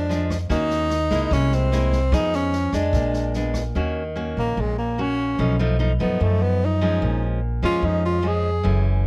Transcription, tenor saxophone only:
Already playing: D4
0.52 D#4
1.33 C#4
1.54 C4
2.14 D#4
2.35 C#4
2.75 D4
4.39 A#3
4.61 G#3
4.78 A#3
5.01 C#4
6.01 B3
6.22 A3
6.43 B3
6.65 D#4
7.65 F4
7.85 D#4
8.05 F4
8.27 G#4

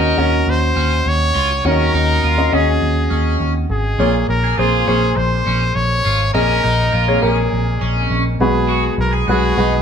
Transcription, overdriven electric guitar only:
Already playing: D#4
0.19 C#4
0.76 C#4
1.35 F4
1.65 C#4
1.94 D#4
2.23 F4
2.52 C#4
3.10 C#4
4.00 F4
4.44 G#4
4.58 F4
4.88 C#4
5.47 C#4
6.05 F4
6.34 C#4
6.64 D#4
6.93 F4
7.22 C#4
7.81 C#4
8.69 F#4
9.13 G#4
9.28 F#4
9.57 D#4

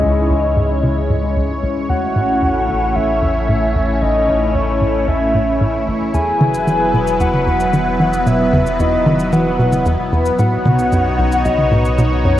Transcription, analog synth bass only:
0.03 C#2
0.30 C#2
0.56 G#2
0.83 C#3
1.10 G#2
1.36 C#2
1.63 C#2
1.89 E2
2.16 A2
2.42 E2
2.69 A1
2.96 A1
3.22 E2
3.49 A2
3.75 E2
4.02 A1
4.28 A1
4.55 E2
4.81 A2
5.08 E2
5.34 A2
5.61 A2
5.87 A1
6.14 E2
6.41 D#3
6.67 E3
6.94 B2
7.20 E2
7.47 E2
7.73 D#3
8.00 E3
8.26 B2
8.53 E2
8.79 E2
9.06 D#3
9.33 E3
9.59 B2
9.86 E2
10.12 E2
10.39 A2
10.65 B2
10.92 F#2
11.19 B1
11.45 B1
11.71 A2
11.98 B2
12.25 F#2

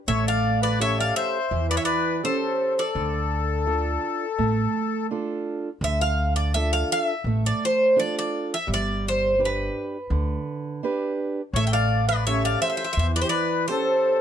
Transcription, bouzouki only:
0.08 E5
0.28 F5
0.63 D5
0.81 E5
1.00 F5
1.16 E5
1.71 D5
1.77 E5
1.85 D5
2.25 C5
2.79 D5
5.84 E5
6.01 F5
6.36 D5
6.54 E5
6.73 F5
6.92 F5
7.03 E5
7.46 D5
7.65 C5
8.00 D5
8.19 D5
8.54 E5
8.74 D5
9.08 C5
9.45 B4
11.56 E5
11.67 G5
11.73 F5
12.09 D5
12.27 E5
12.45 F5
12.62 E5
12.70 E5
12.77 E5
12.84 E5
12.93 E5
12.99 E5
13.16 D5
13.21 C5
13.29 D5
13.68 C5

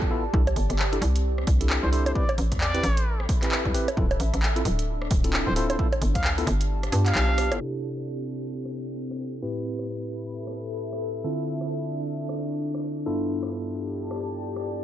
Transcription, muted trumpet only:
1.83 C5
1.92 C5
2.06 C5
2.15 D5
2.61 D5
5.47 C5
5.56 C5
5.70 C5
6.15 F5
7.06 F5

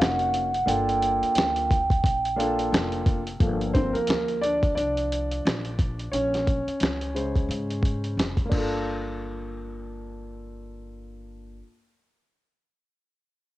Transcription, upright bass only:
0.00 F1
0.67 G1
1.22 muted upright bass stroke
1.36 D2
2.04 A#1
2.72 F1
3.40 G1
3.95 muted upright bass stroke
4.08 D2
4.77 C2
5.45 A#1
6.13 A#1
6.67 muted upright bass stroke
6.81 C#2
7.49 G#2
8.17 F1
8.52 G1

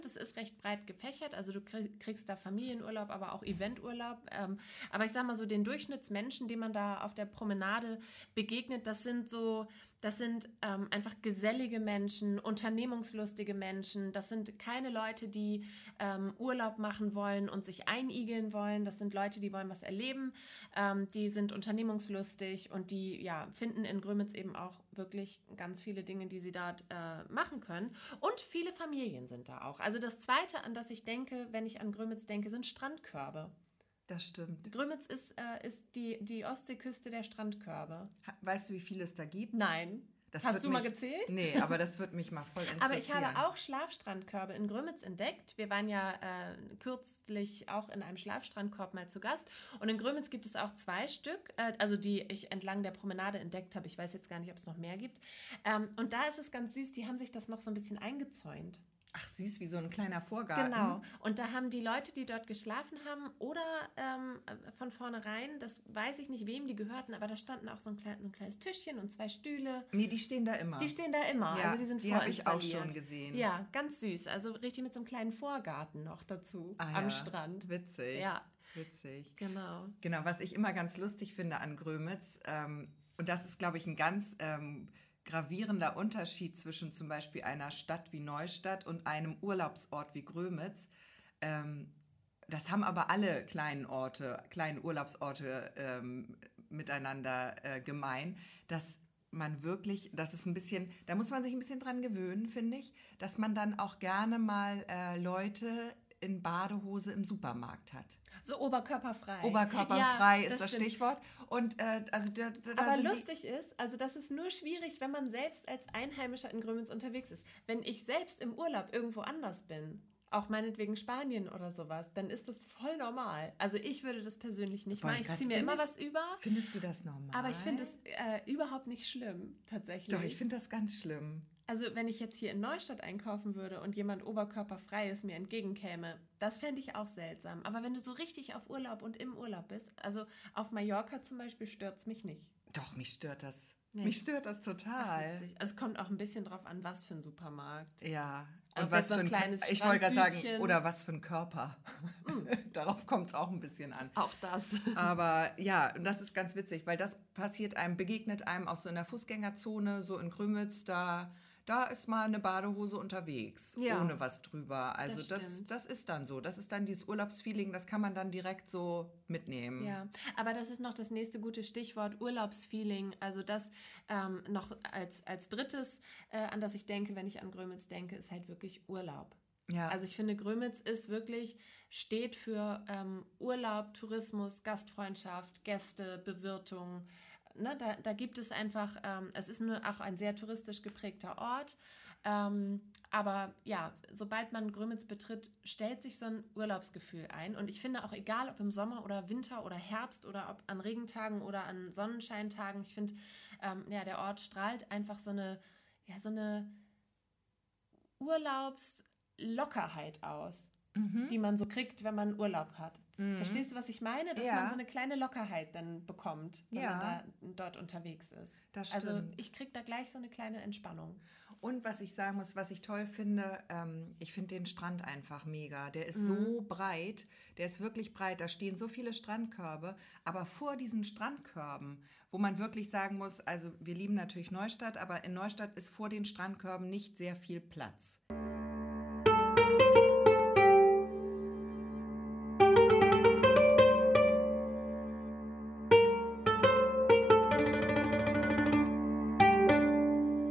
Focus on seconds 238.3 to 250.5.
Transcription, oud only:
Already playing: G4
239.26 A4
239.57 A#4
239.79 C5
239.95 A#4
240.26 A4
240.56 G4
242.60 G4
242.76 A#4
242.90 A4
243.01 G4
243.12 A4
243.24 A#4
243.43 C5
243.56 D5
243.78 C5
244.15 D5
245.91 A#4
246.46 A4
246.63 C5
247.09 A#4
247.30 A4
247.51 D4
247.58 D4
247.66 D4
247.73 D4
247.82 D4
247.89 D4
247.96 D4
248.04 D4
248.12 D4
248.19 D4
248.26 D4
248.34 D4
248.43 D4
248.50 D4
248.58 D4
248.66 D4
248.72 D4
249.40 G4
249.69 D4

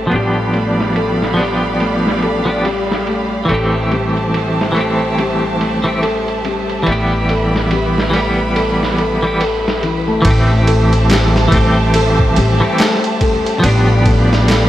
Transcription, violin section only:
Already playing: G4
0.11 D5 F5 B5
3.49 C5 E5 A5
6.87 B4 B5
10.24 G4 C5 E5 A5
13.63 D5 F5 B5

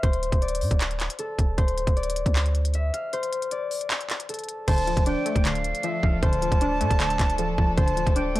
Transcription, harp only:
Already playing: A4 D5 F5
0.03 C5
0.42 D5
1.19 A4
1.58 C5
1.97 D5
2.75 E5
2.94 F5
3.13 C5
3.52 D5
4.29 A4
4.68 C5
5.06 D5
5.84 E5
6.03 F5
6.23 C5
6.61 D5
7.39 A4
7.77 C5
8.16 D5

